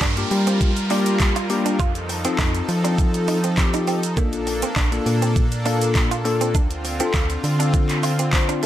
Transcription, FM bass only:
0, 0, Header, 1, 2, 480
1, 0, Start_track
1, 0, Key_signature, -2, "minor"
1, 0, Tempo, 594059
1, 1450, Time_signature, 4, 2, 24, 8
1, 6993, End_track
2, 0, Start_track
2, 0, Title_t, "FM bass"
2, 0, Program_c, 0, 39
2, 11, Note_on_c, 0, 43, 95
2, 198, Note_off_c, 0, 43, 0
2, 252, Note_on_c, 0, 55, 102
2, 1451, Note_on_c, 0, 41, 103
2, 1463, Note_off_c, 0, 55, 0
2, 1825, Note_off_c, 0, 41, 0
2, 1930, Note_on_c, 0, 41, 96
2, 2117, Note_off_c, 0, 41, 0
2, 2171, Note_on_c, 0, 53, 102
2, 3370, Note_on_c, 0, 34, 110
2, 3382, Note_off_c, 0, 53, 0
2, 3744, Note_off_c, 0, 34, 0
2, 3850, Note_on_c, 0, 34, 97
2, 4037, Note_off_c, 0, 34, 0
2, 4089, Note_on_c, 0, 46, 100
2, 5290, Note_on_c, 0, 38, 107
2, 5302, Note_off_c, 0, 46, 0
2, 5665, Note_off_c, 0, 38, 0
2, 5770, Note_on_c, 0, 38, 91
2, 5957, Note_off_c, 0, 38, 0
2, 6010, Note_on_c, 0, 50, 96
2, 6993, Note_off_c, 0, 50, 0
2, 6993, End_track
0, 0, End_of_file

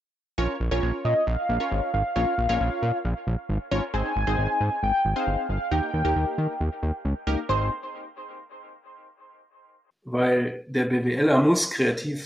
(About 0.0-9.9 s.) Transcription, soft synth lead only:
0, 0, Header, 1, 2, 480
1, 0, Start_track
1, 0, Key_signature, -4, "major"
1, 0, Tempo, 444444
1, 411, Time_signature, 4, 2, 24, 8
1, 10700, End_track
2, 0, Start_track
2, 0, Title_t, "Soft synth lead"
2, 0, Program_c, 0, 80
2, 1130, Note_on_c, 0, 75, 100
2, 1368, Note_on_c, 0, 77, 114
2, 1385, Note_off_c, 0, 75, 0
2, 2082, Note_off_c, 0, 77, 0
2, 2088, Note_on_c, 0, 77, 114
2, 3967, Note_off_c, 0, 77, 0
2, 4252, Note_on_c, 0, 80, 123
2, 5169, Note_off_c, 0, 80, 0
2, 5213, Note_on_c, 0, 79, 109
2, 5547, Note_off_c, 0, 79, 0
2, 5574, Note_on_c, 0, 77, 95
2, 5908, Note_off_c, 0, 77, 0
2, 5932, Note_on_c, 0, 77, 93
2, 6173, Note_on_c, 0, 79, 101
2, 6189, Note_off_c, 0, 77, 0
2, 7133, Note_off_c, 0, 79, 0
2, 8092, Note_on_c, 0, 84, 88
2, 8315, Note_off_c, 0, 84, 0
2, 10700, End_track
0, 0, End_of_file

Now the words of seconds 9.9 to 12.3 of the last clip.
weil der BWLer muss kreativ